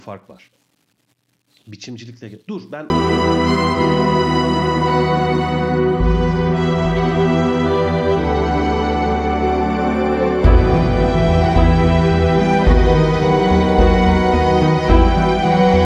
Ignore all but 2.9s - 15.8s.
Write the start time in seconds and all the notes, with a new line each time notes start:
Already playing: E2 G3 B3 E4 G4 B4 B5
3.49 C6
3.77 D#2 F#3 F#4 B5
4.89 F#5
6.00 E2 E3 B3 G4 B4, taiko
6.56 E5
6.84 taiko
6.97 F#5
7.10 E5
7.66 D5
8.09 E5
8.22 D2 F#3 A3 D4 F#4 A4 D5 F#5, swell
10.44 E2 B2 E3 B3 E4 G4 B4 G5, taiko, impact
10.72 E3 B3
11.00 E3 G3 B3 E5
11.28 E2
11.42 F#3 F#5
11.55 E2 E3 B3 E4 E5, taiko
11.83 E2
12.11 E2 G3 B3
12.39 E3 G3 B3 G5
12.66 D#2 D#3 F#3 B3 F#4 D#5 F#5, taiko
12.95 D#3 B3 D#4
13.21 D#3 F#3 B3 F#5
13.50 D#2
13.77 D#2 F#3 B3 F#4 F#5, taiko
14.06 D#2
14.33 D#2 D#3 B3 D#5
14.61 D#3 B3 D#4
14.76 D#3 D#5
14.88 E2 E3 G3 B3 E4 B4 G5, taiko
15.16 E3 B3
15.44 E3 F#3 G3 B3 F#5
15.73 E2